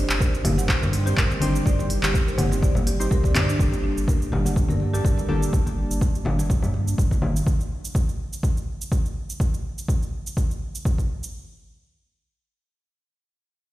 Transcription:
Already playing: analog synth pad D#3 G3 C4 G4 C5, synth keys C4 D#4 G4 C5
0.04 kalimba C5
0.09 analog synth bass G1, clap, shaker
0.20 kalimba A#4, marimba A#4, kick, muted conga, shaker
0.35 shaker
0.44 analog synth bass G1, marimba G4, kalimba A#4, mid tom, open hi-hat, high conga, low conga
0.58 marimba F#5, muted conga, shaker
0.69 kalimba C5, kick, clap, shaker
0.82 analog synth bass G2, marimba A#4, high conga, shaker
0.93 open hi-hat, muted conga
1.06 synth keys C4 D#4 G4 C5, marimba G4, shaker
1.17 analog synth bass G1, marimba A#4, kick, clap, shaker
1.30 muted conga, shaker
1.40 analog synth bass G1, synth keys C4 D#4 G4 C5, marimba D4, open hi-hat, high conga
1.55 shaker
1.66 analog synth bass G1, synth keys C4 D#4 G4 C5, marimba D5, kick, mid tom, shaker
1.79 marimba D5, muted conga, shaker
1.90 open hi-hat
2.03 analog synth bass G1, marimba G4, clap, high conga, shaker
2.14 kick, muted conga, shaker
2.27 marimba A#4, shaker
2.38 analog synth bass G1, marimba F#5, mid tom, open hi-hat, high conga, low conga
2.52 muted conga, shaker
2.62 marimba D5, kick, shaker
2.75 analog synth bass G1, low conga, shaker
2.87 marimba G4, open hi-hat, muted conga
3.00 synth keys C4 D#4 G4 C5, marimba C5, shaker
3.11 analog synth bass D2, marimba A#4, kick, shaker
3.24 marimba D5, kick, muted conga, shaker
3.35 analog synth bass G2, synth keys C4 D#4 G4 C5, marimba D5, clap, mid tom, open hi-hat, high conga, low conga
3.48 marimba D4, shaker
3.59 analog synth bass G1, analog synth pad G3 A#3 D4 D5 A5, synth keys A#3 D4 G4 A4, marimba G4, kick, shaker
3.72 muted conga, shaker
3.84 marimba D4
3.97 analog synth bass G1, shaker
4.08 marimba A#4, kick, muted conga, shaker
4.22 shaker
4.32 analog synth bass G1, marimba G4, high conga, low conga
4.45 marimba F#5, muted conga, shaker
4.56 kick, shaker
4.68 analog synth bass G2, marimba A#4, high conga, shaker
4.80 muted conga
4.93 synth keys A#3 D4 G4 A4, marimba G4, shaker
5.05 analog synth bass G1, marimba A#4, kick, shaker
5.18 muted conga, shaker
5.29 analog synth bass G1, synth keys A#3 D4 G4 A4, marimba D4, high conga
5.43 shaker
5.53 analog synth bass G1, kick, shaker
5.67 muted conga, shaker
5.90 analog synth bass G1, shaker
6.01 kick, muted conga, shaker
6.15 shaker
6.25 analog synth bass G1, high conga, low conga
6.39 muted conga, shaker
6.50 kick, shaker
6.62 analog synth bass G2, low conga, shaker
6.74 muted conga
6.88 shaker
6.98 analog synth bass G1, kick, shaker
7.11 kick, muted conga, shaker
7.22 analog synth bass G1, high conga, low conga
7.36 shaker
7.47 kick, shaker
7.61 shaker
7.85 shaker
7.95 kick, shaker
8.09 shaker
8.33 shaker
8.43 kick, shaker
8.57 shaker
8.81 shaker
8.92 kick, shaker
9.06 shaker
9.30 shaker
9.40 kick, shaker
9.54 shaker
9.78 shaker
9.88 kick, shaker
10.03 shaker
10.27 shaker
10.37 kick, shaker
10.51 shaker
10.75 shaker
10.85 kick, shaker
10.98 kick, shaker
11.23 shaker

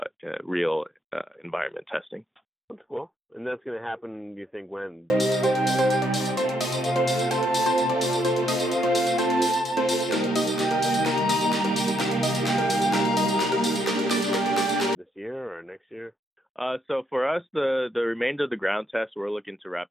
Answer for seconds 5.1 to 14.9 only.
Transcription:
Already playing: string section C3 G3 D#4 A#4, flute D#5
5.10 supersaw synth G3 C4 D#4 G4 C5, synth pluck C5
5.20 open hi-hat, tambourine
5.32 closed hi-hat, tambourine
5.43 supersaw synth G3 C4 D#4 G4 C5, synth pluck C5, flute G5, closed hi-hat, tambourine
5.55 closed hi-hat
5.67 open hi-hat, tambourine
5.79 supersaw synth G3 C4 D#4 G4 C5, synth pluck C5, closed hi-hat, tambourine
5.90 closed hi-hat, tambourine
6.02 supersaw synth G3 C4 D#4 G4 D5, synth pluck D5, closed hi-hat
6.14 open hi-hat, tambourine
6.25 closed hi-hat, tambourine
6.37 supersaw synth A3 C4 F4 A4 C5, string section A3 F4 C5, synth pluck C5, closed hi-hat, tambourine
6.49 closed hi-hat
6.61 supersaw synth A3 C4 F4 A4 D#5, synth pluck D#5, open hi-hat, tambourine
6.72 closed hi-hat, tambourine
6.84 flute F5, closed hi-hat, tambourine
6.96 supersaw synth A3 C4 F4 A4 C5, synth pluck C5, closed hi-hat
7.07 open hi-hat, tambourine
7.19 closed hi-hat, tambourine
7.31 supersaw synth A3 C4 F4 A4 C5, synth pluck C5, flute A5, closed hi-hat, tambourine
7.43 closed hi-hat
7.54 open hi-hat, tambourine
7.66 supersaw synth A3 C4 F4 A4 C5, synth pluck C5, closed hi-hat, tambourine
7.78 closed hi-hat, tambourine
7.89 supersaw synth A3 C4 F4 A4 D5, synth pluck D5, closed hi-hat
8.01 open hi-hat, tambourine
8.13 closed hi-hat, tambourine
8.25 supersaw synth A3 C4 F4 A4 C5, synth pluck C5, closed hi-hat, tambourine
8.36 closed hi-hat
8.48 supersaw synth A3 C4 F4 A4 D#5, synth pluck D#5, open hi-hat, tambourine
8.60 closed hi-hat, tambourine
8.72 flute F5, closed hi-hat, tambourine
8.83 supersaw synth A3 C4 F4 A4 C5, synth pluck C5, closed hi-hat
8.95 open hi-hat, tambourine
9.07 closed hi-hat, tambourine
9.18 supersaw synth A3 C4 F4 A4 C5, synth pluck C5, flute A5, closed hi-hat, tambourine
9.30 closed hi-hat
9.42 open hi-hat, tambourine
9.54 closed hi-hat, tambourine
9.65 closed hi-hat, tambourine
9.77 supersaw synth A3 C4 F4 A4 C5, synth pluck C5, closed hi-hat
9.89 open hi-hat, tambourine
10.00 closed hi-hat, tambourine
10.12 string section C2 D#3 A#3 G4 D#5, supersaw synth G3 A#3 D#4 G4 A#4, synth pluck A#4, snare, closed hi-hat, tambourine, riser
10.24 closed hi-hat
10.36 supersaw synth G3 A#3 D#4 G4 D#5, synth pluck D#5, open hi-hat, tambourine
10.47 closed hi-hat, tambourine
10.59 flute G5, snare, closed hi-hat, tambourine
10.71 supersaw synth G3 A#3 D#4 G4 A#4, synth pluck A#4, closed hi-hat
10.82 open hi-hat, tambourine
10.94 closed hi-hat, tambourine
11.06 supersaw synth G3 A#3 D#4 G4 A#4, synth pluck A#4, flute A#5, snare, closed hi-hat, tambourine
11.18 closed hi-hat
11.29 supersaw synth G3 A#3 D#4 G4 D#5, synth pluck D#5, open hi-hat, tambourine
11.41 closed hi-hat, tambourine
11.53 snare, closed hi-hat, tambourine
11.64 supersaw synth G3 A#3 D#4 G4 A#4, synth pluck A#4, closed hi-hat
11.76 open hi-hat, tambourine
11.88 closed hi-hat, tambourine
12.00 supersaw synth G3 A#3 D#4 G4 A#4, synth pluck A#4, string section F5, snare, closed hi-hat, tambourine
12.11 closed hi-hat
12.23 supersaw synth G3 A#3 D#4 G4 D#5, synth pluck D#5, open hi-hat, tambourine
12.35 closed hi-hat, tambourine
12.47 flute G5, snare, closed hi-hat, tambourine
12.58 supersaw synth G3 A#3 D#4 G4 A#4, synth pluck A#4, closed hi-hat
12.70 open hi-hat, tambourine
12.82 closed hi-hat, tambourine
12.93 supersaw synth G3 A#3 D#4 G4 A#4, synth pluck A#4, flute A#5, snare, closed hi-hat, tambourine
13.05 closed hi-hat
13.17 supersaw synth G3 A#3 D#4 G4 D#5, synth pluck D#5, open hi-hat, tambourine
13.29 closed hi-hat, tambourine
13.40 snare, closed hi-hat, tambourine
13.52 supersaw synth G3 A#3 D#4 G4 A#4, synth pluck A#4, closed hi-hat
13.64 open hi-hat, tambourine
13.75 closed hi-hat, tambourine
13.87 string section D3 G4 D5, supersaw synth G3 A#3 D4 G4 A#4, synth pluck A#4, snare, closed hi-hat, tambourine
13.99 closed hi-hat
14.11 supersaw synth G3 A#3 D4 G4 D5, synth pluck D5, snare, open hi-hat, tambourine
14.22 closed hi-hat, tambourine
14.34 supersaw synth G3 A#3 D4 G4 A#4, synth pluck A#4, flute G5, snare, closed hi-hat, tambourine
14.46 closed hi-hat
14.57 supersaw synth G3 A#3 D4 G4 D5, synth pluck D5, snare, open hi-hat, tambourine
14.69 closed hi-hat, tambourine
14.81 supersaw synth G3 A#3 D4 G4 A#4, synth pluck A#4, flute A#5, snare, closed hi-hat, tambourine

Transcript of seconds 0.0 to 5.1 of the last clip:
real environment testing. That's cool. And that's going to happen, do you think, when?